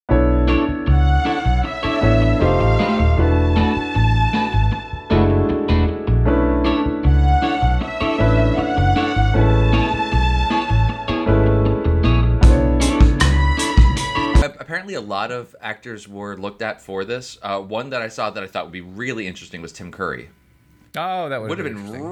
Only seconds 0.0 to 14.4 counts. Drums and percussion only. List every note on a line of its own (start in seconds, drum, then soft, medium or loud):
12.43 kick loud
12.43 closed hi-hat medium
12.81 closed hi-hat medium
13.01 kick medium
13.20 cross-stick medium
13.20 closed hi-hat medium
13.59 closed hi-hat medium
13.77 kick medium
13.77 cross-stick soft
13.97 closed hi-hat medium
14.35 kick medium
14.35 closed hi-hat medium